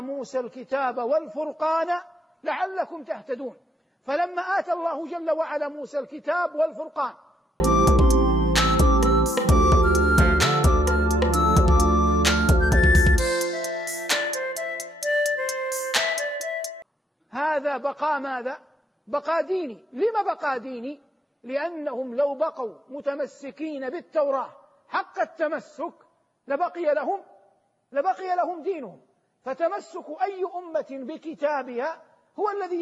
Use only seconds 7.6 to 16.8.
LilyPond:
<<
  \new Staff \with { instrumentName = "Flute" } { \time 4/4 \key d \minor \tempo 4 = 130 d'''8. c'''4~ c'''16 e'''8 d'''8 e'''8 r8 | d'''8. f'''4~ f'''16 e'''8 d'''8 f'''8 r8 | e'''8. d'''4~ d'''16 f'''8. g'''16 a'''4 | c''8. e''4~ e''16 d''8 c''8 e''8 r8 |
d''8. c''4~ c''16 e''8 d''8 e''8 r8 | }
  \new Staff \with { instrumentName = "Ambient pad" } { \time 4/4 \key d \minor <g' c'' a''>1 | <f' d'' a''>1~ | <f' d'' a''>1 | r1 |
r1 | }
  \new Staff \with { instrumentName = "Tine electric piano" } { \time 4/4 \key d \minor <g a c' e' g'>1 | <f a d' f' a'>1 | <f a d' f' a'>1 | r1 |
r1 | }
  \new Staff \with { instrumentName = "Brass ensemble" } { \clef bass \time 4/4 \key d \minor r1 | r4. <d, a, f>8 r2 | r1 | r1 |
r1 | }
  \new Staff \with { instrumentName = "808-style bass" } { \clef bass \time 4/4 \key d \minor a,,8 c,16 a,,4.~ a,,16 a,,4 r8 | d,8 d,4 d,8 d8 d,4.~ | d,8 d,2 d,8 d,4 | r1 |
r1 | }
  \new DrumStaff \with { instrumentName = "Drums" } \drummode { \time 4/4 hh8 <hh bd>16 bd16 hh4 <hc hh>8 <hh bd>8 <hh ss>8 hho16 ss16 | <hh bd>8 bd8 hh8 <hh bd>8 <hc hh>8 <hh bd>8 <hh ss>8 hh16 ss16 | hh8 <hh bd>16 bd16 hh4 <hc hh>8 <hh bd>8 <hh bd>16 bd16 <hho bd>16 bd16 | <cymc hh>8 hh8 hh8 hho8 <hc hh>8 hh8 hh8 hh8 |
hh8 hh8 hh8 hho8 <hc hh>8 hh8 hh8 hh8 | }
>>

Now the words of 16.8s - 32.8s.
هذا بقاء ماذا؟ بقاء ديني لما بقاء ديني؟ لأنهم لو بقوا متمسكين بالتوراة حق التمسك لبقي لهم لبقي لهم دينهم فتمسك أي أمة بكتابها هو الذي